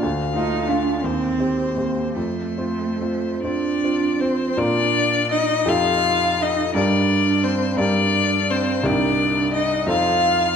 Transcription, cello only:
0.35 0.69 D#4 medium
0.68 1.04 D4 medium
1.02 1.75 C4 medium
1.76 2.16 A#3 medium
2.14 3.42 A3 medium
3.42 4.23 D4 medium
4.21 4.60 C4 medium
4.59 5.32 D4 loud
5.31 5.69 D#4 medium
5.68 6.43 F4 loud
6.42 6.75 D#4 medium
6.75 7.46 D4 medium
7.44 7.82 C4 medium
7.80 8.52 D4 medium
8.51 8.85 C4 medium
8.86 9.56 D4 medium
9.55 9.91 D#4 medium
9.89 10.56 F4 medium

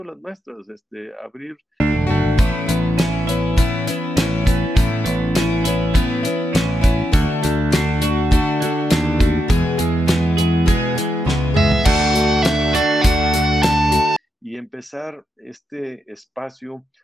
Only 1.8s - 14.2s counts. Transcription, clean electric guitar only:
1.80 2.39 D3 medium
1.80 2.10 A3 medium
1.80 2.39 D4 medium
1.80 2.39 F#4 medium
2.10 2.68 A3 medium
2.40 3.88 A2 medium
2.68 3.56 B3 medium
2.98 4.15 C#4 medium
3.27 4.76 E4 medium
3.58 4.45 B3 medium
3.88 5.36 E3 medium
4.17 5.34 C#4 medium
4.46 5.03 B3 medium
4.75 6.24 A2 medium
5.05 5.93 B3 medium
5.35 6.52 C#4 medium
5.64 7.13 E4 medium
5.94 6.82 B3 medium
6.24 7.13 E3 medium
6.53 7.13 C#4 medium
6.83 7.13 B3 medium
7.14 8.59 D3 medium
7.43 8.31 A3 medium
7.73 8.89 D4 medium
8.02 9.50 F#4 medium
8.32 9.19 A3 medium
8.60 9.49 D3 medium
8.91 9.50 D4 medium
9.20 9.50 A3 medium
9.49 10.97 E2 medium
9.78 10.67 G#3 medium
10.07 11.25 B3 medium
10.37 11.86 G#4 medium
10.68 11.54 G#3 medium
10.98 11.85 E3 medium
11.27 11.86 B3 medium
11.56 11.86 G#3 medium
11.86 12.73 D3 medium
11.86 12.74 A3 medium
11.86 12.74 D4 medium
11.86 12.73 F#4 medium
12.73 14.16 D3 medium
12.73 14.16 A3 medium
12.73 14.16 D4 medium
12.73 14.16 F#4 medium

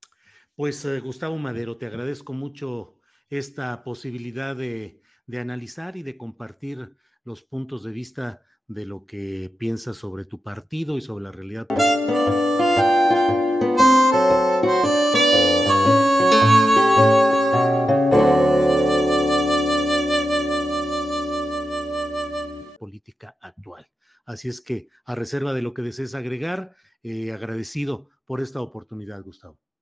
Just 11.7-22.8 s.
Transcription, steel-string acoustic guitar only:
11.76 12.23 G2 medium
11.76 12.77 D4 medium
12.08 13.60 B3 medium
12.27 12.74 G2 medium
12.59 13.09 F4 medium
12.76 13.24 G2 medium
12.76 13.77 D4 medium
13.10 13.78 F4 medium
13.28 13.76 G2 medium
13.61 13.78 B3 medium
13.79 14.27 D2 medium
13.79 14.80 C4 medium
14.14 14.83 F#3 medium
14.30 14.78 D2 medium
14.63 14.80 F#4 medium
14.83 15.31 G2 medium
14.83 15.85 D4 medium
15.14 15.84 B3 medium
15.33 15.65 F2 medium
15.66 15.86 G2 medium
15.85 16.36 A2 medium
15.85 16.96 C#4 medium
16.20 16.31 F#3 medium
16.31 18.11 A3 soft
16.42 16.92 A2 medium
16.76 17.32 G4 medium
16.96 17.49 A2 medium
16.96 18.09 C#4 medium
17.33 18.09 G4 medium
17.53 17.88 B2 medium
17.88 18.11 C#3 medium
18.11 22.60 D2 medium
18.11 22.61 D3 medium
18.11 22.63 F#3 medium
18.17 22.66 C4 medium
18.17 22.67 F#4 medium

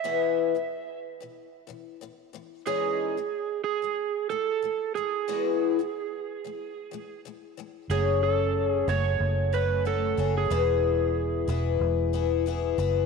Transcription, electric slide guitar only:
0.00 1.00 E5 medium
2.67 3.63 G#4 medium
3.64 4.29 G#4 medium
4.30 4.95 A4 medium
4.95 7.20 G#4 medium
7.91 8.23 G#4 medium
8.23 8.70 A4 medium
8.70 8.90 G#4 medium
8.89 9.55 C#5 medium
9.54 9.87 B4 medium
9.87 10.37 A4 medium
10.38 11.63 G#4 medium

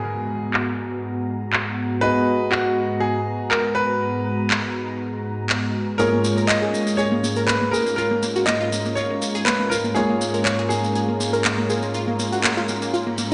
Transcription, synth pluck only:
5.99 6.09 G#4 medium
6.13 6.21 A#3 medium
6.24 6.33 A#3 medium
6.37 6.46 A#4 medium
6.49 6.58 A#3 medium
6.62 6.70 G#4 medium
6.74 6.83 A#3 medium
6.87 6.95 A#3 medium
6.99 7.08 G#4 medium
7.12 7.20 A#3 medium
7.23 7.33 A#3 medium
7.37 7.45 A#4 medium
7.48 7.57 A#3 medium
7.61 7.70 A#3 medium
7.73 7.82 G#4 medium
7.86 7.94 A#3 medium
7.98 8.07 F4 medium
8.11 8.19 A#3 medium
8.23 8.32 A#3 medium
8.36 8.44 F#4 medium
8.47 8.57 A#3 medium
8.61 8.69 F4 medium
8.72 8.81 A#3 medium
8.85 8.93 A#3 medium
8.97 9.06 F4 medium
9.10 9.18 A#3 medium
9.22 9.31 A#3 medium
9.35 9.43 G#4 loud
9.47 9.56 A#3 medium
9.60 9.68 A#3 medium
9.71 9.81 F4 medium
9.84 9.93 A#3 medium
9.96 10.05 G#4 loud
10.09 10.17 A#3 medium
10.21 10.30 A#3 medium
10.34 10.42 A#4 medium
10.46 10.55 A#3 medium
10.59 10.67 G#4 medium
10.71 10.80 A#3 medium
10.84 10.92 A#3 medium
10.95 11.05 G#4 loud
11.08 11.17 A#3 medium
11.20 11.29 A#3 medium
11.33 11.41 A#4 medium
11.45 11.54 A#3 medium
11.58 11.66 A#3 medium
11.70 11.79 G#4 medium
11.83 11.91 A#3 medium
11.94 12.04 F4 loud
12.08 12.16 A#3 medium
12.19 12.28 A#3 medium
12.32 12.41 F#4 medium
12.44 12.53 A#3 medium
12.57 12.65 F4 medium
12.69 12.78 A#3 medium
12.82 12.90 A#3 medium
12.94 13.03 F4 medium
13.07 13.15 A#3 medium
13.18 13.28 A#3 medium

